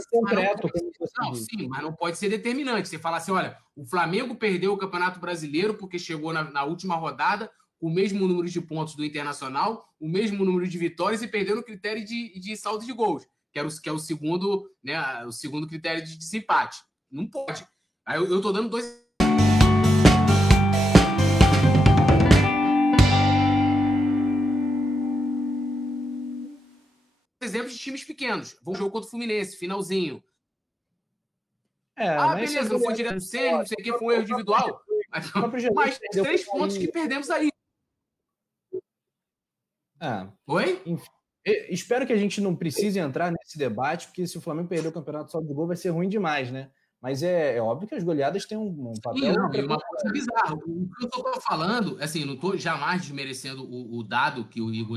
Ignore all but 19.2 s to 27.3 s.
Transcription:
Already playing: clean electric guitar A3 D4 F#4
19.38 picked electric bass G1, clean electric guitar A3, open hi-hat
19.60 picked electric bass G1, clean electric guitar F#4, kick, hi-hat pedal, ride
19.83 picked electric bass G1, clean electric guitar A3, open hi-hat
20.05 picked electric bass F#1, clean electric guitar F#4, kick, snare, hi-hat pedal, ride
20.28 picked electric bass G1, clean electric guitar G3, open hi-hat
20.50 clean electric guitar G3, kick, hi-hat pedal, ride
20.73 clean electric guitar E4, open hi-hat
20.95 clean electric guitar G4, kick, snare, hi-hat pedal, ride
21.18 picked electric bass G1, clean electric guitar C4, open hi-hat
21.41 picked electric bass G1, clean electric guitar G4, kick, snare
21.52 snare
21.63 picked electric bass G1, clean electric guitar C4, high tom
21.75 high tom
21.86 picked electric bass G1, clean electric guitar G4, kick, mid tom
21.97 mid tom
22.08 picked electric bass F#1, clean electric guitar E4, floor tom
22.20 floor tom
22.26 clean electric guitar B3
22.31 picked electric bass G1, kick, snare
22.36 clean electric guitar D4
22.44 clean electric guitar G4
22.93 clean electric guitar B3
22.99 picked electric bass G1, kick, crash
23.03 clean electric guitar D4
23.11 clean electric guitar G4

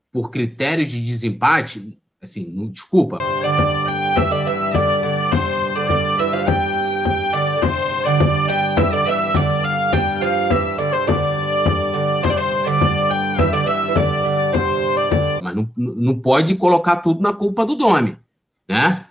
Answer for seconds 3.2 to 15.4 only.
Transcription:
Already playing: harmonium G2, lute C3, hurdy-gurdy C5, shawm C5
3.30 frame drum
3.44 lute D3, hurdy-gurdy D5, shawm D5
3.58 frame drum
3.86 shawm G5, hurdy-gurdy G5, frame drum
4.16 lute E3, shawm E5, hurdy-gurdy E5, frame drum
4.31 lute D3, hurdy-gurdy D5
4.44 lute E3, shawm E5, hurdy-gurdy E5
4.73 lute D3, shawm D5, hurdy-gurdy D5, frame drum
5.02 lute D3, shawm D5, hurdy-gurdy D5, frame drum
5.31 lute C3, shawm C5, hurdy-gurdy C5, frame drum
5.61 frame drum
5.75 lute D3, hurdy-gurdy D5
5.89 lute D3, shawm D5, hurdy-gurdy D5, frame drum
6.17 lute E3, shawm E5, hurdy-gurdy E5, frame drum
6.33 lute F3, hurdy-gurdy F5
6.47 lute G3, shawm G5, hurdy-gurdy G5, frame drum
7.05 frame drum
7.33 lute D3, hurdy-gurdy D5, shawm D5
7.57 lute D3
7.61 harmonium G2, lute C3, shawm C5, hurdy-gurdy C5, frame drum
7.92 frame drum
8.04 lute D3, shawm D5, hurdy-gurdy D5
8.20 frame drum
8.48 lute G3, shawm G5, hurdy-gurdy G5, frame drum
8.77 lute E3, shawm E5, hurdy-gurdy E5, frame drum
8.92 lute D3, shawm D5, hurdy-gurdy D5
9.06 lute E3, shawm E5, hurdy-gurdy E5
9.34 lute D3, shawm D5, hurdy-gurdy D5, frame drum
9.64 hurdy-gurdy F5, shawm F5, frame drum
9.93 lute G3, hurdy-gurdy G5, shawm G5, frame drum
10.21 lute F3, shawm F5, hurdy-gurdy F5
10.50 lute E3, hurdy-gurdy E5, shawm E5, frame drum
10.78 lute D3, hurdy-gurdy D5, shawm D5, frame drum
10.93 lute C3, hurdy-gurdy C5, shawm C5
11.07 lute D3, hurdy-gurdy D5, shawm D5, frame drum
11.38 frame drum
11.66 frame drum
11.94 lute D3, hurdy-gurdy D5
12.22 harmonium G2, lute C3, shawm C5, hurdy-gurdy C5, frame drum
12.30 hurdy-gurdy D5
12.36 lute C3, shawm C5, hurdy-gurdy C5
12.53 frame drum
12.65 lute D3, shawm D5, hurdy-gurdy D5
12.81 frame drum
13.10 shawm G5, hurdy-gurdy G5, frame drum
13.38 lute E3, shawm E5, hurdy-gurdy E5, frame drum
13.52 lute D3, shawm D5, hurdy-gurdy D5
13.66 lute E3, hurdy-gurdy E5, shawm E5, frame drum
13.88 lute E3
13.95 lute D3, shawm D5, hurdy-gurdy D5, frame drum
14.24 lute D3, hurdy-gurdy D5, frame drum
14.52 lute C3, shawm C5, hurdy-gurdy C5, frame drum
14.83 frame drum
14.97 hurdy-gurdy D5, shawm D5
15.11 lute D3, shawm D5, hurdy-gurdy D5, frame drum

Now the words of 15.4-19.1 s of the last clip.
mas não, não pode colocar tudo na culpa do Domi, né?